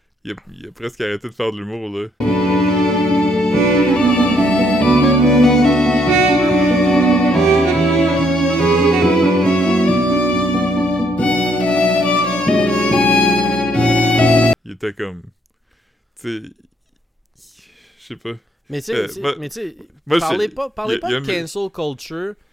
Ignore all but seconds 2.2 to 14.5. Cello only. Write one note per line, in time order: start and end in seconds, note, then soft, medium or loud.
2.25 3.30 D4 medium
3.53 3.83 D4 medium
3.87 3.91 C#4 medium
3.97 4.27 B3 medium
4.28 4.38 A3 medium
4.39 4.74 G3 medium
4.73 4.84 A3 medium
4.83 5.88 B3 medium
6.08 6.37 F#4 medium
6.41 6.51 E4 medium
6.50 6.81 D4 medium
6.84 6.92 C#4 medium
6.92 7.23 B3 medium
7.24 7.28 D4 medium
7.34 7.64 G4 medium
7.66 7.75 F#4 medium
7.75 8.09 E4 medium
8.08 8.19 D4 medium
8.17 8.51 C#4 medium
8.50 8.61 E4 medium
8.60 8.91 G#4 medium
8.93 9.03 F#4 medium
9.02 9.24 E4 medium
9.23 9.45 D4 medium
9.44 9.67 C#4 medium
9.66 9.88 A#3 soft
9.88 10.75 B3 medium
11.20 12.44 F#3 soft
12.48 13.73 F3 medium
13.76 14.53 E3 medium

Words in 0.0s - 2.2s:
il a, il a presque arrêté de faire de l'humour, là.